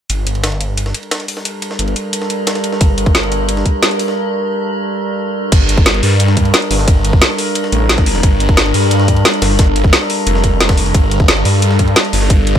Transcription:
0.10 G1 G3 D4 A4 A#4, closed hi-hat, ride
0.27 closed hi-hat, ride
0.35 ride
0.44 snare, closed hi-hat, ride
0.52 ride
0.61 closed hi-hat, ride
0.77 closed hi-hat, ride
0.86 snare
0.94 closed hi-hat, ride
1.03 ride
1.11 snare, closed hi-hat, ride
1.20 closed hi-hat
1.28 closed hi-hat, open hi-hat
1.37 snare
1.45 closed hi-hat, ride
1.62 closed hi-hat, ride
1.71 snare
1.79 G1, closed hi-hat, ride
1.88 ride
1.96 closed hi-hat, ride
2.13 closed hi-hat, ride
2.22 snare
2.30 closed hi-hat, ride
2.47 snare, closed hi-hat, ride
2.55 snare, closed hi-hat
2.64 closed hi-hat, ride
2.72 snare
2.81 G1, kick, closed hi-hat, ride
2.98 closed hi-hat, ride
3.06 kick, ride
3.15 snare, closed hi-hat, ride
3.23 ride
3.32 closed hi-hat, ride
3.49 closed hi-hat, ride
3.57 snare
3.66 kick, closed hi-hat
3.83 snare, closed hi-hat, ride
3.91 closed hi-hat
3.99 closed hi-hat, open hi-hat
4.08 snare
5.52 G1 G3 D4 A4 A#4, kick, closed hi-hat, ride, crash
5.69 closed hi-hat, ride
5.78 kick, ride
5.86 snare, closed hi-hat, ride
5.94 ride
6.03 G2, open hi-hat, ride
6.20 closed hi-hat, ride
6.28 snare
6.37 kick, closed hi-hat, ride
6.45 ride
6.54 snare, closed hi-hat, ride
6.62 closed hi-hat
6.71 G1, open hi-hat
6.79 snare
6.88 kick, closed hi-hat, ride
7.05 closed hi-hat, ride
7.13 kick
7.22 snare, closed hi-hat, ride
7.30 snare
7.38 open hi-hat, ride
7.55 closed hi-hat, ride
7.64 snare
7.72 A1, closed hi-hat, ride
7.89 snare, closed hi-hat, ride
7.98 kick, snare, closed hi-hat
8.06 open hi-hat, ride
8.15 snare
8.23 G1, kick, closed hi-hat, ride
8.40 closed hi-hat, ride
8.49 kick, ride
8.57 snare, closed hi-hat, ride
8.66 ride
8.74 G2, open hi-hat, ride
8.91 closed hi-hat, ride
9.00 snare
9.08 kick, closed hi-hat, ride
9.17 ride
9.25 snare, closed hi-hat, ride
9.34 closed hi-hat
9.42 G1, snare, open hi-hat, ride
9.50 snare
9.59 kick, snare, closed hi-hat, ride
9.76 closed hi-hat, ride
9.84 kick
9.93 snare, closed hi-hat, ride
10.01 snare
10.10 open hi-hat, ride
10.27 F1, closed hi-hat, ride
10.35 snare
10.44 kick, closed hi-hat, ride
10.61 snare, closed hi-hat, ride
10.69 kick, snare, closed hi-hat, ride
10.78 open hi-hat, ride
10.86 ride
10.94 G1 D5, kick, closed hi-hat, ride
11.11 closed hi-hat, ride
11.20 kick, ride
11.28 snare, closed hi-hat, ride
11.37 ride
11.45 G2, open hi-hat, ride
11.62 closed hi-hat, ride
11.71 snare
11.79 kick, closed hi-hat, ride
11.88 ride
11.96 snare, closed hi-hat, ride
12.05 closed hi-hat
12.13 G1, open hi-hat
12.22 snare
12.30 kick, closed hi-hat, ride
12.47 closed hi-hat, ride

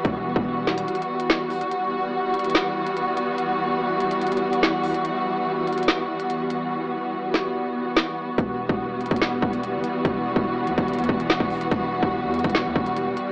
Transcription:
Already playing: E3 G3 B3 F#4
0.05 E1, kick, closed hi-hat
0.26 D#1
0.36 E1, kick
0.67 snare, closed hi-hat
0.78 closed hi-hat
0.88 closed hi-hat
0.95 closed hi-hat
1.02 closed hi-hat
1.20 closed hi-hat
1.30 snare
1.50 open hi-hat
1.61 closed hi-hat
1.71 E3 B3, closed hi-hat
2.34 closed hi-hat
2.39 closed hi-hat
2.44 closed hi-hat
2.50 closed hi-hat
2.55 snare
2.87 closed hi-hat
2.97 closed hi-hat
3.17 closed hi-hat
3.38 closed hi-hat
4.00 closed hi-hat
4.11 closed hi-hat
4.22 closed hi-hat
4.27 closed hi-hat
4.32 closed hi-hat
4.37 closed hi-hat
4.53 closed hi-hat
4.63 snare
4.84 open hi-hat
4.94 closed hi-hat
5.05 B3, closed hi-hat
5.67 closed hi-hat
5.73 closed hi-hat
5.78 closed hi-hat
5.83 closed hi-hat
5.88 snare
6.20 closed hi-hat
6.30 closed hi-hat
6.50 closed hi-hat
7.34 snare
7.97 snare
8.38 E1 E3 G3 F#4, kick, closed hi-hat
8.69 E1, kick
9.01 closed hi-hat
9.06 closed hi-hat
9.11 E1, kick, closed hi-hat
9.16 closed hi-hat
9.22 snare
9.42 E1, kick
9.53 closed hi-hat
9.63 closed hi-hat
9.74 G1
9.84 closed hi-hat
10.05 E1, kick, closed hi-hat
10.36 E1, kick
10.67 E2, closed hi-hat
10.78 E1, kick, closed hi-hat
10.88 closed hi-hat
10.93 closed hi-hat
10.99 E2, closed hi-hat
11.04 closed hi-hat
11.09 E1, kick
11.20 closed hi-hat
11.30 snare
11.40 E1, kick
11.50 open hi-hat
11.61 closed hi-hat
11.71 E1 G3, kick, closed hi-hat
12.03 E1, kick
12.23 E2
12.34 closed hi-hat
12.39 closed hi-hat
12.44 E1, kick, closed hi-hat
12.50 closed hi-hat
12.55 snare
12.65 E2
12.76 E1, kick
12.86 closed hi-hat
12.97 closed hi-hat
13.17 closed hi-hat

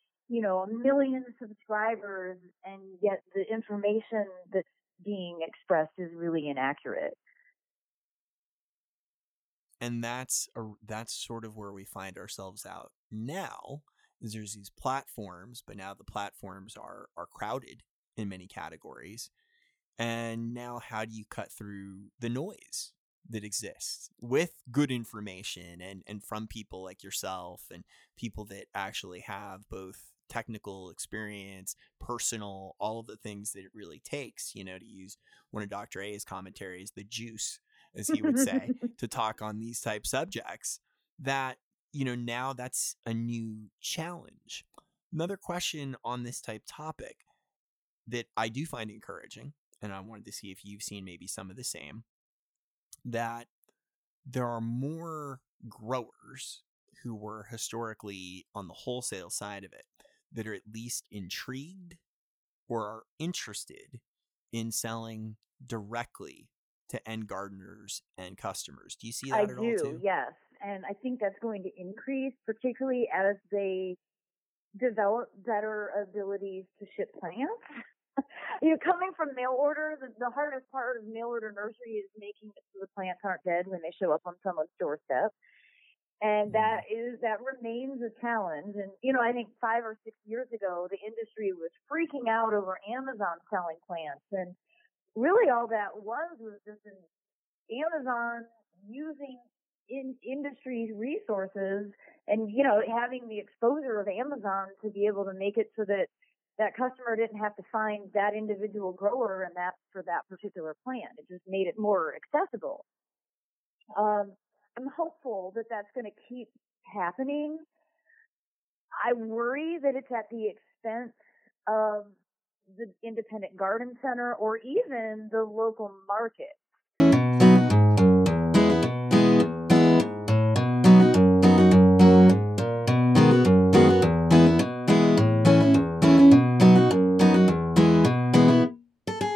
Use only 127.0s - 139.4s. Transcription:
Already playing: E3 A3 C#4 E4
127.12 B2
127.40 F#3 B3 D#4 F#4
127.55 D#4 F#4
127.70 G#2
127.97 F#2
128.26 E2
128.54 E3 G#3 B3 E4
128.70 B3 E4
128.83 B2
129.11 E3 G#3 B3 E4
129.40 E2
129.70 E3 G#3 B3 E4
130.00 G#2
130.28 A2
130.56 B2
130.84 F#3 B3 D#4 F#4
131.00 D#4 F#4
131.14 F#2
131.42 F#3 B3 D#4 F#4
131.58 D#4 F#4
131.71 F#2
131.99 F#3 A#3 C#4 F#4
132.29 G#2
132.58 A#2
132.87 B2
133.15 D#3 G#3 B3 F#4
133.31 B3 F#4
133.45 F#2
133.73 D#3 G#3 B3 F#4
133.88 B3 F#4
134.02 E2
134.31 E3 G#3 B3 E4
134.46 B3 E4
134.59 B2
134.88 E3 G#3 B3 E4
135.17 A2
135.45 E3 A3 C#4 E4
135.60 C#4 E4
135.74 E2
136.02 E3 A3 C#4 E4
136.18 C#4 E4
136.31 B2
136.60 F#3 B3 D#4 F#4
136.75 D#4 F#4
136.91 F#2
137.19 F#3 B3 D#4 F#4
137.34 D#4 F#4
137.48 E2
137.76 E3 G#3 B3 E4
138.05 B2
138.33 E3 G#3 B3 E4
138.48 B3 E4
139.07 A4
139.21 G#4

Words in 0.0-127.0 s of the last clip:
you know, a million subscribers, and yet the information that's being expressed is really inaccurate. And that's a, that's sort of where we find ourselves out now. Is there's these platforms, but now the platforms are are crowded in many categories and now, how do you cut through the noise that exists with good information and, and from people like yourself and people that actually have both technical experience, personal, all of the things that it really takes, you know, to use one of Dr. A's commentaries, the juice, as he would say, to talk on these type subjects, that, you know, now that's a new challenge. Another question on this type topic that I do find encouraging and I wanted to see if you've seen maybe some of the same, that there are more growers who were historically on the wholesale side of it that are at least intrigued or are interested in selling directly to end gardeners and customers. Do you see that I at do, all too? yes. And I think that's going to increase, particularly as they develop better abilities to ship plants. you know, coming from mail order, the, the hardest part of mail order nursery is making it so the plants aren't dead when they show up on someone's doorstep. And mm-hmm. that is, that remains a challenge. And, you know, I think five or six years ago, the industry was freaking out over Amazon selling plants. And really all that was was just an Amazon using in industry resources and, you know, having the exposure of Amazon to be able to make it so that that customer didn't have to find that individual grower and that for that particular plant. It just made it more accessible. Um, I'm hopeful that that's going to keep happening. I worry that it's at the expense of the independent garden center or even the local market.